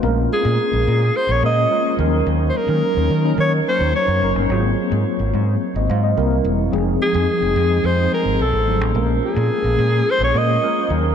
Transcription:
<<
  \new Staff \with { instrumentName = "Alto saxophone" } { \time 4/4 \key bes \minor \tempo 4 = 108 r8 aes'4. c''16 des''16 ees''4 r8 | r16. c''32 bes'4. des''8 c''8 des''8. r16 | r1 | r8 aes'4. c''8 bes'8 a'8. r16 |
r8 aes'4. c''16 des''16 ees''4 r8 | }
  \new Staff \with { instrumentName = "Tine electric piano" } { \time 4/4 \key bes \minor << { r1 | r1 | r2 r16 <c'' ees''>16 f''16 <c'' ees''>8 r8. | r1 |
r1 | } \\ { <aes bes des' f' bes'>4~ <aes bes des' f' bes'>16 r4 r16 <aes bes des' f' bes'>16 r16 <aes bes des' f' bes'>8 <f ges bes des' ees' bes'>8~ | <f ges bes des' ees' bes'>8 r16 <ges bes des' ees' bes'>8. r16 <ges bes des' ees' bes'>8 r16 <ges bes des' ees' bes'>8. r16 <ges bes des' ees' bes'>16 r16 | <ges bes c' f' aes'>4~ <ges bes c' f' aes'>16 r4. r16 <g bes c' e' bes'>8. r16 | <f aes c' ees' aes'>8 r16 <f aes c' ees' aes'>8. r16 <f aes c' ees' aes'>8 r16 <f aes c' ees' aes'>8 r8 <fis a b d' a'>16 r16 |
<aes bes des' f' bes'>4~ <aes bes des' f' bes'>16 r4 r16 <aes bes des' f' bes'>16 r16 <aes bes des' f' bes'>8 <ges bes des' ees' bes'>8 | } >> }
  \new Staff \with { instrumentName = "Fingered electric bass" } { \clef bass \time 4/4 \key bes \minor bes,,8 r16 bes,16 r16 bes,,16 bes,8 r16 bes,,16 bes,8 r8 ees,8 | ees,8 r16 ees16 r16 ees,16 ees8 ees8 r16 ees,16 r16 ges,16 ges,,16 g,,16 | aes,,8 r16 aes,16 r16 aes,,16 aes,8 r16 aes,,16 aes,8 c,8 e,,8 | f,,8 r16 f,16 r16 f,,16 f,8 f,8 r16 aes,,16 b,,16 a,,16 aes,,16 a,,16 |
bes,,8 r16 bes,16 r16 bes,,16 bes,8 r16 bes,,16 bes,8 r8 ees,8 | }
>>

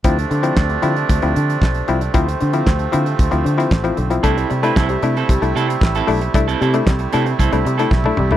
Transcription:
<<
  \new Staff \with { instrumentName = "Clean electric guitar" } { \time 4/4 \key d \dorian \tempo 4 = 114 r1 | r1 | <c' e' a'>8 r16 <c' e' b'>16 <c' e' a'>8 r16 <c' e' a'>16 r8 <c' e' a'>8 r16 <c' e' a'>8 r16 | r16 <c' e' a'>16 <c' e' a'>16 r8. <c' e' a'>8 <c' e' a'>8 r16 <c' e' a'>16 r4 | }
  \new Staff \with { instrumentName = "Clav" } { \time 4/4 \key d \dorian <f c' e'>16 r16 d16 <f c' e'>16 <c' e'>16 d16 <f c' e'>16 r16 d16 <f c' e'>16 <c' e'>16 r8. <f c' e'>16 r16 | <f c' e'>16 r16 d16 <f c' e'>16 d16 r16 <f c' e'>16 <c' e'>16 r16 <f c' e'>16 d16 <f c' e'>16 r16 <f c' e'>16 d16 <f c' e'>16 | <a d' e'>16 r16 <c g>16 <a d' e'>16 r16 <c g>16 <a d' e'>16 r16 <c g>16 <a d' e'>16 <d' e'>16 r8. <a d' e'>16 r16 | <a d' e'>16 r16 <c g>16 <a d' e'>16 <c g>16 r16 <a d' e'>16 <d' e'>16 r16 <a d' e'>16 <c g>16 <a d' e'>16 r16 <a d' e'>16 <c g>16 <a d' e'>16 | }
  \new Staff \with { instrumentName = "Accordion" } { \time 4/4 \key d \dorian d'1 | c'1 | e'1~ | e'1 | }
  \new Staff \with { instrumentName = "Accordion" } { \clef bass \time 4/4 \key d \dorian << { <c a>1~ | <c a>1~ | <c a>1~ | <c a>1 | } \\ { f1~ | f1 | g1~ | g1 | } >> }
  \new Staff \with { instrumentName = "Fingered electric bass" } { \clef bass \time 4/4 \key d \dorian d,8 d8 d,8 d8 d,16 d,16 d8 b,,8 c,8 | d,8 d8 d,8 d8 d,16 d,16 d8 a,,8 b,,8 | c,8 c8 c,8 c8 c,16 c,16 c8 a,,8 b,,8 | c,8 c8 c,8 c8 c,16 c,16 c8 b,,8 c,8 | }
  \new DrumStaff \with { instrumentName = "Drums" } \drummode { \time 4/4 <hh bd>16 hh16 hh16 hh16 <hc bd sn>16 hh16 hh16 hh16 <hh bd>16 hh16 hh16 hh16 <hc bd sn>16 hh16 hh16 hh16 | <hh bd>16 hh16 hh16 hh16 <hc bd sn>16 hh16 hh16 hh16 <hh bd>16 hh16 hh16 hh16 <hc bd sn>16 hh16 hh16 hh16 | <hh bd>16 hh16 hh16 hh16 <hc bd sn>16 hh16 hh16 hh16 <hh bd>16 hh16 hh16 hh16 <hc bd sn>16 hh16 hho16 hh16 | <hh bd>16 hh16 hh16 hh16 <hc bd sn>16 hh16 hh16 hh16 <hh bd>16 hh16 hh16 hh16 <bd sn>16 tommh16 toml16 tomfh16 | }
>>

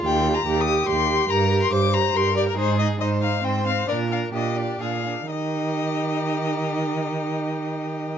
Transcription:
<<
  \new Staff \with { instrumentName = "Violin" } { \time 3/4 \key ees \major \tempo 4 = 134 \tuplet 3/2 { g''4 bes''8~ bes''8 ees'''4 } c'''4 | bes''8. c'''16 d'''8 bes''8 c'''8 d''16 bes'16 | c''8 ees''8 ees''8 f''8 g''8 f''8 | d''8 f''8 ees''8 d''8 f''4 |
ees''2.~ | ees''2. | }
  \new Staff \with { instrumentName = "Violin" } { \time 3/4 \key ees \major f'4 g'2 | bes'4 c''4 bes'4 | aes'4 c''4 c''4 | bes'4 g'4 aes'8 r8 |
g'2.~ | g'2. | }
  \new Staff \with { instrumentName = "Viola" } { \time 3/4 \key ees \major g'8 g'8 g'8 g'8 g'8 g'8 | g'8 g'8 g'8 g'8 g'8 g'8 | ees'8 ees'8 ees'8 ees'8 c'8 c'8 | d'8 d'8 d'8 d'8 d'8 d'8 |
ees'2.~ | ees'2. | }
  \new Staff \with { instrumentName = "Cello" } { \clef bass \time 3/4 \key ees \major ees,4 ees,4 ees,4 | g,4 g,4 g,4 | aes,4 aes,4 aes,4 | bes,4 bes,4 bes,4 |
ees2.~ | ees2. | }
>>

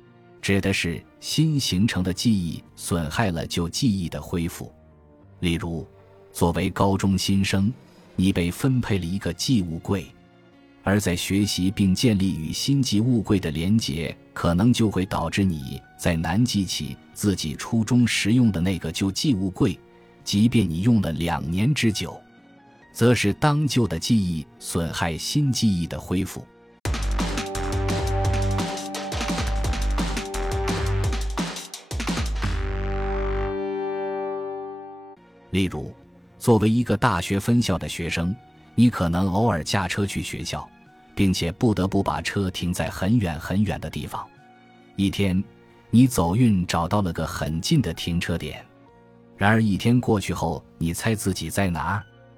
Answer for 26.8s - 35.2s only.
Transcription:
<<
  \new Staff \with { instrumentName = "Analog synth pad" } { \time 4/4 \key c \minor \tempo 4 = 172 <g d' d'' g''>1~ | <g d' d'' g''>1~ | <g d' d'' g''>1 | r1 |
<g d' d'' g''>1~ | <g d' d'' g''>1 | }
  \new Staff \with { instrumentName = "Brass ensemble" } { \time 4/4 \key c \minor r4 r16 <g d' g'>16 <g d' g'>2~ <g d' g'>8~ | <g d' g'>4~ <g d' g'>16 <g d' g'>16 <g d' g'>16 r2 r16 | r4 r16 <g d' g'>16 <g d' g'>2~ <g d' g'>8~ | <g d' g'>8 r2. r8 |
<g d' g'>1~ | <g d' g'>1 | }
  \new Staff \with { instrumentName = "Detuned saw bass" } { \clef bass \time 4/4 \key c \minor g,,4. r8 f,,8 g,4.~ | g,4 r2 r8 aes,,8 | g,,4. r8 f,,8 g,4. | r1 |
g,,2. r4 | r1 | }
  \new DrumStaff \with { instrumentName = "Drums" } \drummode { \time 4/4 <hh bd>16 sn16 hh16 hh16 <hh sn>16 hh16 <hh sn>16 hh16 hh16 hh16 <hh bd>8 <hh hho sn>16 bd16 hh8 | <hh bd>16 sn16 hh16 hh16 <hh sn>16 <hh sn>16 <hh hho>16 hh16 <hh sn>16 hh16 <hh bd sn>32 <hh sn>32 <hh sn>16 <hh sn>16 <hh bd sn>16 <hh sn>16 hh16 | <hh bd>16 sn16 hh16 hh16 <hh sn>16 hh16 <hh sn>16 hh16 hh16 hh16 <hh bd>8 <hh hho sn>16 bd16 hh8 | <hh bd>16 sn16 hh16 hh16 <hh sn>16 <hh sn>16 <hh hho>16 hh16 hh8 <hh bd>16 sn16 <hh sn>16 <hh bd sn>16 hh16 sn16 |
<sn tomfh>4 r4 r4 r4 | r4 r4 r4 r4 | }
>>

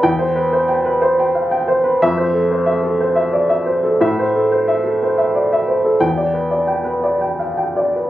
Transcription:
<<
  \new Staff \with { instrumentName = "Upright piano" } { \time 3/4 \key c \major \tempo 4 = 90 << { g''8 r2 r8 | e''8 r2 r8 | e''8 r2 r8 | g''8 r2 r8 | } \\ { r16 c''16 b'16 c''16 g''16 b'16 c''16 g''16 f''16 g''16 c''16 b'16 | r16 c''16 a'16 c''16 e''16 a'16 c''16 e''16 d''16 e''16 c''16 a'16 | r16 c''16 a'16 c''16 e''16 a'16 c''16 e''16 d''16 e''16 c''16 a'16 | r16 d''16 b'16 d''16 g''16 b'16 d''16 g''16 f''16 g''16 d''16 b'16 | } >> }
  \new Staff \with { instrumentName = "Upright piano" } { \clef bass \time 3/4 \key c \major e,2. | f,2. | a,2. | e,2. | }
>>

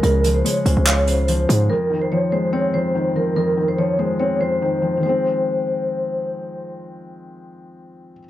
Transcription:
<<
  \new Staff \with { instrumentName = "Vibraphone" } { \time 4/4 \key f \minor \tempo 4 = 144 bes'8. c''16 des''8 c''8 des''8 c''4. | bes'8. c''16 des''8 c''8 des''8 c''4 bes'8 | bes'8. c''16 des''8 c''8 des''8 c''4. | c''2. r4 |
r1 | }
  \new Staff \with { instrumentName = "Felt piano" } { \clef bass \time 4/4 \key f \minor <des f aes f''>8 f8 aes8 des'8 f''8 des8 f8 aes8 | f,8 ees8 f8 aes8 c'8 f,8 ees8 f8 | f,8 ees8 f8 aes8 c'8 f,8 ees8 f8 | <ees f aes c'>1~ |
<ees f aes c'>1 | }
  \new Staff \with { instrumentName = "808-style bass" } { \clef bass \time 4/4 \key f \minor des,4 r8 des,16 des,4.~ des,16 aes,8 | r1 | r1 | r1 |
r1 | }
  \new DrumStaff \with { instrumentName = "Drums" } \drummode { \time 4/4 hh8 hh8 hh8 hh8 <hc hh>8 hh8 hh8 hh8 | r4 r4 r4 r4 | r4 r4 r4 r4 | r4 r4 r4 r4 |
r4 r4 r4 r4 | }
>>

